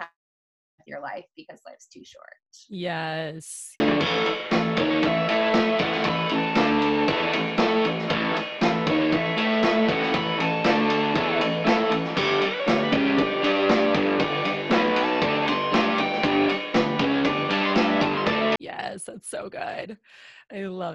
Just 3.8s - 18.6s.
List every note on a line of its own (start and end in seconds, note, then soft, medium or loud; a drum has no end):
3.80 3.99 D2 medium
3.80 4.00 D3 medium
3.80 4.00 A3 medium
3.80 4.01 D4 loud
3.88 floor tom medium
4.00 4.25 A1 loud
4.00 4.26 A2 loud
4.00 4.26 E3 loud
4.00 4.26 A3 loud
4.00 4.33 A4 medium
4.00 4.34 C#5 medium
4.00 4.34 E5 medium
4.00 kick loud
4.00 crash loud
4.26 muted fingered electric bass stroke soft
4.26 muted overdriven electric guitar stroke medium
4.26 ride medium
4.50 4.76 A1 medium
4.50 4.73 A2 medium
4.50 4.74 E3 medium
4.50 4.83 A4 medium
4.50 4.83 C#5 medium
4.50 4.84 E5 loud
4.50 snare loud
4.50 ride loud
4.77 5.01 D#2 medium
4.77 5.03 D#3 medium
4.77 5.04 A#3 loud
4.77 5.04 D#4 loud
4.77 5.04 C#5 medium
4.77 kick loud
4.77 ride medium
5.03 5.27 A1 medium
5.03 5.24 A2 medium
5.03 5.25 E3 medium
5.03 5.35 A4 medium
5.03 5.35 C#5 medium
5.03 5.35 E5 medium
5.03 5.29 E5 medium
5.03 kick medium
5.03 ride loud
5.28 5.77 A2 medium
5.28 5.79 A3 loud
5.28 5.80 E4 loud
5.28 5.80 A4 loud
5.28 5.79 E5 medium
5.28 ride medium
5.52 5.85 A4 medium
5.52 5.86 C#5 medium
5.52 5.86 E5 medium
5.52 snare loud
5.52 ride loud
5.79 6.04 A1 medium
5.79 6.05 A2 medium
5.79 6.06 E3 medium
5.79 6.06 A3 loud
5.79 6.06 F#5 loud
5.79 kick loud
5.79 ride medium
5.92 snare soft
6.03 6.29 A1 medium
6.03 6.26 A2 medium
6.03 6.27 E3 medium
6.03 6.36 A4 medium
6.03 6.36 C#5 medium
6.03 6.37 E5 medium
6.03 kick medium
6.03 ride loud
6.08 6.32 B5 medium
6.29 6.54 A1 medium
6.29 6.52 A2 medium
6.29 6.52 E3 medium
6.29 ride medium
6.35 7.33 A5 medium
6.55 7.04 D2 medium
6.55 7.07 D3 medium
6.55 7.08 A3 medium
6.55 6.88 D4 medium
6.55 7.08 D4 loud
6.55 6.88 A4 medium
6.55 6.89 D5 medium
6.55 snare loud
6.55 ride loud
6.82 ride medium
7.08 7.32 E2 medium
7.08 7.33 E3 loud
7.08 7.33 B3 medium
7.08 7.40 E4 loud
7.08 7.34 E4 loud
7.08 7.40 A4 medium
7.08 7.40 C#5 medium
7.08 kick loud
7.08 ride loud
7.33 7.57 A1 medium
7.33 7.55 A2 medium
7.33 7.55 E3 medium
7.33 ride medium
7.57 7.83 A2 loud
7.57 7.84 A3 medium
7.57 7.90 E4 medium
7.57 7.84 E4 medium
7.57 7.91 A4 medium
7.57 7.84 A4 loud
7.57 7.90 C#5 medium
7.57 snare loud
7.57 ride loud
7.85 8.09 A1 medium
7.85 8.05 A2 medium
7.85 8.06 E3 medium
7.85 ride medium
7.98 snare soft
8.08 8.34 A1 loud
8.08 8.35 A2 loud
8.08 8.35 E3 loud
8.08 8.36 A3 loud
8.08 8.40 E4 medium
8.08 8.41 A4 medium
8.08 8.41 C#5 loud
8.08 kick loud
8.08 ride loud
8.35 muted fingered electric bass stroke soft
8.35 muted overdriven electric guitar stroke medium
8.35 ride medium
8.61 8.85 A1 medium
8.61 8.82 A2 medium
8.61 8.82 E3 medium
8.61 8.94 A4 medium
8.61 snare loud
8.61 ride medium
8.65 8.94 E4 medium
8.65 8.94 B4 medium
8.86 9.10 D#2 medium
8.86 9.12 D#3 medium
8.86 9.12 A#3 loud
8.86 9.13 D#4 loud
8.86 9.13 C#5 loud
8.86 kick loud
8.86 ride medium
9.12 9.36 A1 medium
9.12 9.33 A2 medium
9.12 9.33 E3 medium
9.12 9.44 E4 medium
9.12 9.44 A4 medium
9.12 9.45 C#5 medium
9.12 9.37 E5 medium
9.12 kick medium
9.12 ride loud
9.37 9.85 A2 medium
9.37 9.87 A3 medium
9.37 9.88 E4 loud
9.37 9.88 A4 loud
9.37 9.88 E5 medium
9.37 ride medium
9.61 9.94 E4 medium
9.61 9.95 A4 medium
9.61 9.94 C#5 medium
9.61 snare loud
9.61 ride loud
9.88 10.12 A1 loud
9.88 10.13 A2 medium
9.88 10.13 E3 medium
9.88 10.14 A3 loud
9.88 10.14 F#5 loud
9.88 kick loud
9.88 ride medium
10.02 snare soft
10.13 10.38 A1 medium
10.13 10.34 A2 medium
10.13 10.35 E3 medium
10.13 10.45 E4 medium
10.13 10.45 A4 medium
10.13 10.46 C#5 medium
10.13 10.39 B5 loud
10.13 kick loud
10.13 ride loud
10.39 10.63 A1 medium
10.39 10.60 A2 medium
10.39 10.60 E3 medium
10.39 11.39 A5 loud
10.39 ride medium
10.64 11.12 D2 loud
10.64 11.14 D3 medium
10.64 11.15 A3 loud
10.64 10.97 D4 medium
10.64 11.16 D4 loud
10.64 10.96 A4 medium
10.64 10.96 D5 medium
10.64 snare loud
10.64 ride loud
10.90 ride medium
11.14 11.39 E2 loud
11.14 11.40 E3 medium
11.14 11.40 B3 loud
11.14 11.47 E4 medium
11.14 11.41 E4 loud
11.14 11.47 A4 medium
11.14 11.47 C#5 loud
11.14 kick loud
11.14 ride loud
11.41 11.64 A1 medium
11.41 11.61 A2 medium
11.41 11.61 E3 medium
11.41 ride medium
11.64 11.89 A2 loud
11.64 11.90 A3 medium
11.64 11.96 E4 medium
11.64 11.91 E4 medium
11.64 11.96 A4 medium
11.64 11.91 A4 medium
11.64 11.97 E5 medium
11.64 snare loud
11.64 ride loud
11.90 12.14 A1 medium
11.90 12.12 A2 medium
11.90 12.12 E3 medium
11.90 ride medium
12.04 snare soft
12.15 12.40 G1 loud
12.15 12.41 G2 loud
12.15 12.42 D3 loud
12.15 12.42 G3 loud
12.15 12.48 D4 medium
12.15 12.49 G4 medium
12.15 12.48 D5 medium
12.15 kick loud
12.15 crash loud
12.41 muted overdriven electric guitar stroke medium
12.41 muted fingered electric bass stroke soft
12.41 ride medium
12.47 12.57 B4 medium
12.59 12.82 C#5 medium
12.66 12.91 G1 medium
12.66 12.87 G2 medium
12.66 12.88 D3 medium
12.66 12.98 D4 medium
12.66 12.99 G4 medium
12.66 12.99 D5 medium
12.66 snare loud
12.66 ride medium
12.83 12.94 B4 medium
12.92 13.17 C#2 medium
12.92 13.17 C#3 loud
12.92 13.18 G#3 loud
12.92 13.18 C#4 loud
12.92 kick loud
12.92 ride medium
12.97 13.94 G4 loud
13.16 13.42 G1 medium
13.16 13.39 G2 medium
13.16 13.39 D3 medium
13.16 13.49 D4 medium
13.16 13.49 G4 medium
13.16 13.49 D5 medium
13.16 kick medium
13.16 ride loud
13.42 13.91 G2 medium
13.42 13.93 G3 loud
13.42 13.94 D4 loud
13.42 13.94 G4 loud
13.42 ride medium
13.69 14.00 D4 medium
13.69 14.01 G4 medium
13.69 14.01 D5 medium
13.69 snare loud
13.69 ride loud
13.94 14.18 G1 medium
13.94 14.19 G2 medium
13.94 14.19 D3 medium
13.94 14.20 G3 loud
13.94 kick loud
13.94 ride medium
14.19 14.43 G1 medium
14.19 14.41 G2 medium
14.19 14.41 D3 medium
14.19 14.52 D4 medium
14.19 14.52 G4 medium
14.19 14.53 D5 loud
14.19 kick loud
14.19 ride loud
14.45 14.69 G1 medium
14.45 14.66 G2 medium
14.45 14.66 D3 medium
14.45 ride medium
14.70 15.18 B1 medium
14.70 15.20 B2 medium
14.70 15.21 F#3 loud
14.70 15.21 B3 loud
14.70 15.03 B3 medium
14.70 15.03 F#4 medium
14.70 snare loud
14.70 ride loud
14.74 15.04 B4 loud
14.96 15.47 A5 loud
14.96 ride medium
15.22 15.46 D2 medium
15.22 15.47 D3 medium
15.22 15.47 A3 loud
15.22 15.53 D4 medium
15.22 15.47 D4 loud
15.22 15.54 G4 medium
15.22 15.53 D5 medium
15.22 kick loud
15.22 ride loud
15.47 15.71 G1 medium
15.47 15.68 G2 medium
15.47 15.68 D3 medium
15.47 15.98 C6 medium
15.47 ride medium
15.72 15.96 G2 loud
15.72 15.97 G3 medium
15.72 15.97 D4 medium
15.72 16.05 D4 medium
15.72 15.98 G4 loud
15.72 snare loud
15.72 ride loud
15.76 16.06 G4 medium
15.76 16.06 D5 medium
15.98 16.21 G1 medium
15.98 16.19 G2 medium
15.98 16.19 D3 medium
15.98 16.48 G5 loud
15.98 ride medium
16.12 snare soft
16.23 16.47 G1 loud
16.23 16.48 G2 loud
16.23 16.48 D3 loud
16.23 16.49 G3 loud
16.23 16.55 D4 medium
16.23 16.56 G4 medium
16.23 16.56 D5 medium
16.23 kick loud
16.23 ride loud
16.49 muted fingered electric bass stroke soft
16.49 muted overdriven electric guitar stroke medium
16.49 ride medium
16.74 16.98 G1 medium
16.74 16.94 G2 medium
16.74 16.95 D3 medium
16.74 17.06 D4 medium
16.74 17.05 G4 medium
16.74 17.07 B4 loud
16.74 snare loud
16.74 ride medium
16.99 17.23 C#2 loud
16.99 17.24 C#3 loud
16.99 17.24 G#3 loud
16.99 17.24 C#4 loud
16.99 kick loud
16.99 ride medium
17.24 17.48 G1 medium
17.24 17.45 G2 medium
17.24 17.45 D3 medium
17.24 17.56 D4 medium
17.24 17.56 G4 medium
17.24 17.57 D5 loud
17.24 kick medium
17.24 ride loud
17.50 17.97 G2 medium
17.50 18.00 G3 medium
17.50 18.00 D4 loud
17.50 18.00 G4 loud
17.50 17.64 A5 loud
17.50 ride medium
17.66 17.76 C6 medium
17.75 18.07 D4 medium
17.75 18.08 G4 medium
17.75 18.07 E5 medium
17.75 17.88 A5 loud
17.75 snare loud
17.75 ride medium
17.90 18.02 E5 loud
18.00 18.24 G1 loud
18.00 18.26 G2 medium
18.00 18.25 D3 medium
18.00 18.26 G3 loud
18.00 18.13 A5 medium
18.00 kick loud
18.00 ride medium
18.17 18.26 C6 loud
18.24 18.56 D2 loud
18.24 18.56 D3 loud
18.24 18.56 A3 loud
18.24 18.56 D4 medium
18.24 18.56 D4 loud
18.24 18.56 A4 medium
18.24 18.56 D5 medium
18.24 18.39 A5 loud
18.24 kick loud
18.24 ride loud
18.41 18.52 E5 medium
18.52 ride medium